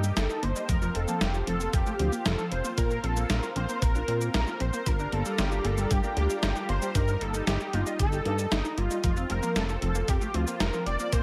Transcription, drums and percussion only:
0.04 cabasa
0.17 snare, closed hi-hat, cabasa
0.30 cabasa
0.43 closed hi-hat
0.56 cabasa
0.69 kick, closed hi-hat, cabasa
0.82 cabasa
0.95 closed hi-hat
1.08 cabasa
1.21 snare, closed hi-hat, cabasa
1.34 cabasa
1.47 closed hi-hat
1.60 cabasa
1.73 kick, closed hi-hat, cabasa
1.86 cabasa
1.99 closed hi-hat
2.12 cabasa
2.26 snare, closed hi-hat, cabasa
2.38 cabasa
2.52 closed hi-hat
2.65 cabasa
2.78 kick, closed hi-hat, cabasa
2.91 cabasa
3.04 closed hi-hat
3.17 cabasa
3.30 snare, closed hi-hat, cabasa
3.43 cabasa
3.56 closed hi-hat
3.69 cabasa
3.82 kick, closed hi-hat, cabasa
3.95 cabasa
4.08 closed hi-hat
4.21 cabasa
4.34 snare, closed hi-hat, cabasa
4.47 cabasa
4.60 closed hi-hat
4.73 cabasa
4.86 kick, closed hi-hat, cabasa
4.99 cabasa
5.12 closed hi-hat
5.25 cabasa
5.38 snare, closed hi-hat, cabasa
5.51 cabasa
5.65 closed hi-hat
5.78 cabasa
5.91 kick, closed hi-hat, cabasa
6.04 cabasa
6.17 closed hi-hat
6.30 cabasa
6.43 snare, closed hi-hat, cabasa
6.56 cabasa
6.69 closed hi-hat
6.82 cabasa
6.95 kick, closed hi-hat, cabasa
7.08 cabasa
7.21 closed hi-hat
7.34 cabasa
7.47 snare, closed hi-hat, cabasa
7.60 cabasa
7.73 closed hi-hat
7.86 cabasa
7.99 kick, closed hi-hat, cabasa
8.13 cabasa
8.25 closed hi-hat
8.39 cabasa
8.52 snare, closed hi-hat, cabasa
8.65 cabasa
8.78 closed hi-hat
8.91 cabasa
9.04 kick, closed hi-hat, cabasa
9.17 cabasa
9.30 closed hi-hat
9.43 cabasa
9.56 snare, closed hi-hat, cabasa
9.69 cabasa
9.82 closed hi-hat
9.95 cabasa
10.08 kick, closed hi-hat, cabasa
10.21 cabasa
10.34 closed hi-hat
10.47 cabasa
10.60 snare, closed hi-hat, cabasa
10.73 cabasa
10.86 closed hi-hat
10.99 cabasa
11.12 kick, closed hi-hat, cabasa

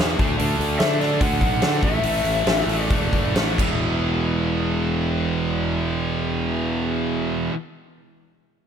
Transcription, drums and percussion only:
0.19 kick, open hi-hat
0.39 open hi-hat
0.61 open hi-hat
0.80 snare, open hi-hat
1.01 snare, open hi-hat
1.21 kick, open hi-hat
1.41 kick, open hi-hat
1.62 snare, open hi-hat
1.83 kick, open hi-hat
2.03 open hi-hat
2.25 open hi-hat
2.47 snare, open hi-hat
2.69 open hi-hat
2.90 kick, open hi-hat
3.13 kick, open hi-hat
3.36 snare, open hi-hat
3.58 kick, crash

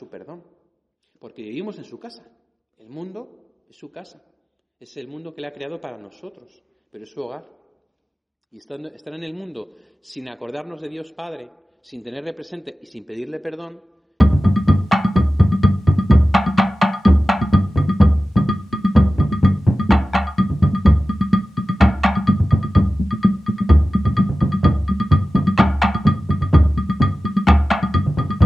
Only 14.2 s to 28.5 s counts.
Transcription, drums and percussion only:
14.20 taiko, taiko low-mid, taiko mid, taiko high, high woodblock
14.32 taiko low-mid, taiko mid
14.44 taiko low-mid, taiko mid, taiko high, high woodblock
14.56 taiko high, high woodblock
14.68 taiko low-mid, taiko mid, taiko high, high woodblock
14.92 taiko rim, taiko high, high woodblock
15.04 taiko high, high woodblock
15.16 taiko, taiko high, high woodblock
15.39 taiko low-mid, taiko mid, taiko high, high woodblock
15.52 taiko high, high woodblock
15.63 taiko low-mid, taiko mid, taiko high, high woodblock
15.87 taiko low-mid, taiko mid, high woodblock
15.98 taiko high, high woodblock
16.11 taiko, taiko low-mid, taiko mid, taiko high, high woodblock
16.34 taiko rim, taiko high, high woodblock
16.46 taiko high, high woodblock
16.58 taiko rim, taiko high, high woodblock
16.82 taiko rim, taiko high, high woodblock
16.93 high woodblock
17.05 taiko, taiko low-mid, taiko mid, taiko high, high woodblock
17.29 taiko rim, taiko high, high woodblock
17.41 taiko high, high woodblock
17.53 taiko low-mid, taiko mid, taiko high, high woodblock
17.76 taiko low-mid, taiko mid, high woodblock
17.88 taiko high, high woodblock
18.00 taiko, taiko low-mid, taiko mid, taiko high, high woodblock
18.36 taiko low-mid, taiko mid, taiko high, high woodblock
18.49 taiko high, high woodblock
18.73 taiko high, high woodblock
18.85 taiko high, high woodblock
18.95 taiko, taiko low-mid, taiko mid, taiko high, high woodblock
19.18 taiko low-mid, taiko mid, taiko high, high woodblock
19.32 taiko high, high woodblock
19.43 taiko low-mid, taiko mid, taiko high, high woodblock
19.67 taiko low-mid, taiko mid, taiko high
19.79 taiko high, high woodblock
19.90 taiko rim, taiko, taiko high, high woodblock
20.14 taiko rim, taiko high, high woodblock
20.27 high woodblock
20.38 taiko low-mid, taiko mid, taiko high, high woodblock
20.50 taiko low-mid, taiko mid
20.62 taiko low-mid, taiko mid, taiko high, high woodblock
20.74 taiko high, high woodblock
20.85 taiko, taiko low-mid, taiko mid, taiko high, high woodblock
21.09 taiko high, high woodblock
21.21 taiko high, high woodblock
21.33 taiko high, high woodblock
21.57 taiko high, high woodblock
21.69 taiko high, high woodblock
21.81 taiko rim, taiko, taiko high, high woodblock
22.03 taiko rim, taiko high, high woodblock
22.15 taiko high, high woodblock
22.27 taiko low-mid, taiko mid, taiko high, high woodblock
22.40 taiko low-mid, taiko mid
22.51 taiko low-mid, taiko mid, taiko high, high woodblock
22.63 taiko high, high woodblock
22.75 taiko, taiko low-mid, taiko mid, taiko high, high woodblock
22.99 taiko high
23.11 taiko high, high woodblock
23.23 taiko high, high woodblock
23.46 taiko high, high woodblock
23.58 taiko high, high woodblock
23.69 taiko, taiko low-mid, taiko mid, taiko high, high woodblock
23.93 taiko high, high woodblock
24.05 taiko low-mid, taiko mid, taiko high, high woodblock
24.17 taiko low-mid, taiko mid, taiko high, high woodblock
24.29 taiko low-mid, taiko mid
24.41 taiko low-mid, taiko mid, taiko high, high woodblock
24.52 taiko high, high woodblock
24.63 taiko, taiko low-mid, taiko mid, taiko high, high woodblock
24.88 taiko high, high woodblock
25.00 taiko high, high woodblock
25.11 taiko low-mid, taiko mid, taiko high, high woodblock
25.35 taiko low-mid, taiko mid, taiko high, high woodblock
25.47 taiko high, high woodblock
25.58 taiko rim, taiko, taiko high, high woodblock
25.60 taiko rim
25.82 taiko rim, taiko high, high woodblock
25.95 taiko high, high woodblock
26.05 taiko low-mid, taiko mid, taiko high, high woodblock
26.29 taiko low-mid, taiko mid, taiko high, high woodblock
26.41 taiko low-mid, taiko mid, high woodblock
26.53 taiko, taiko low-mid, taiko mid, taiko high, high woodblock
26.77 taiko high, high woodblock
26.89 taiko high, high woodblock
27.00 taiko low-mid, taiko mid, taiko high, high woodblock
27.25 taiko high, high woodblock
27.36 taiko high, high woodblock
27.47 taiko rim, taiko, taiko high, high woodblock
27.70 taiko rim, taiko high, high woodblock
27.83 taiko high, high woodblock
27.94 taiko low-mid, taiko mid, taiko high, high woodblock
28.06 taiko low-mid, taiko mid
28.17 taiko low-mid, taiko mid, taiko high, high woodblock
28.30 taiko high, high woodblock
28.41 taiko, taiko low-mid, taiko mid, high woodblock

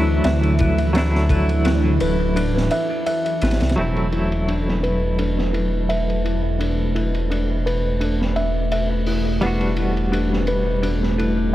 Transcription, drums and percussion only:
0.24 snare, ride
0.43 ride
0.59 kick, ride
0.78 ride
0.95 snare, ride
1.15 snare
1.29 kick, ride
1.49 ride
1.65 snare, ride
2.00 ride
2.37 ride
2.57 snare
2.71 ride
3.06 ride
3.26 ride
3.42 snare, ride
3.51 snare, ride
3.60 snare, ride
3.69 snare, ride
3.77 ride
3.96 ride
4.12 ride
4.32 ride
4.48 ride
4.68 snare
4.84 ride
5.19 ride
5.38 snare
5.54 ride
5.90 ride
6.10 ride
6.25 ride
6.61 ride
6.96 ride
7.14 ride
7.32 ride
7.67 ride
8.01 ride
8.22 snare
8.36 ride
8.72 ride
9.06 open hi-hat
9.41 ride
9.61 ride
9.77 ride
9.97 ride
10.13 ride
10.33 snare
10.47 ride
10.83 ride
11.03 snare
11.19 ride

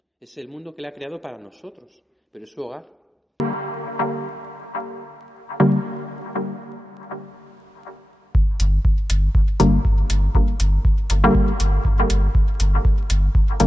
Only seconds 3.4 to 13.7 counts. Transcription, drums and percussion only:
8.35 kick
8.60 closed hi-hat
8.85 kick
9.10 closed hi-hat
9.35 kick
9.60 closed hi-hat
9.85 kick
10.10 closed hi-hat
10.35 kick
10.60 closed hi-hat
10.85 kick
11.10 closed hi-hat
11.35 kick
11.60 closed hi-hat
11.85 kick
12.10 closed hi-hat
12.35 kick
12.60 closed hi-hat
12.85 kick
13.10 closed hi-hat
13.35 kick
13.60 closed hi-hat

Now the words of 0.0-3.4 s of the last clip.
Es el mundo que le ha creado para nosotros, pero es su hogar.